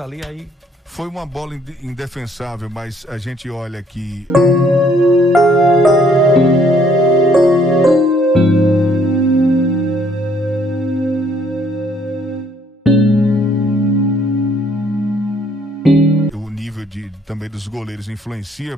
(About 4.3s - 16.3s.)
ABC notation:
X:1
M:4/4
L:1/8
Q:"Swing 16ths" 1/4=60
K:Bbdor
V:1 name="FM electric piano"
[Fd]2 [Af] [Ge]3 [Fd] [Ec]- | [Ec] z6 z | z8 |]
V:2 name="FM electric piano" clef=bass
[C,D,F,]4 [D,F,C] z3 | [A,,F,C]8 | z [B,,A,D]6 [E,G,D] |]